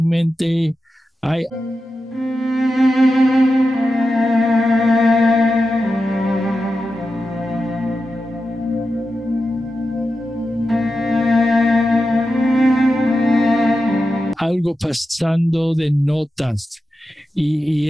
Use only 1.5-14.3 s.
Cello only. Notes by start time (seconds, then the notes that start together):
2.12 C4
3.73 A#3
5.84 G3
6.92 F3
10.69 A#3
12.27 C4
13.06 A#3
13.87 G3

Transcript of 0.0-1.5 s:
mente hay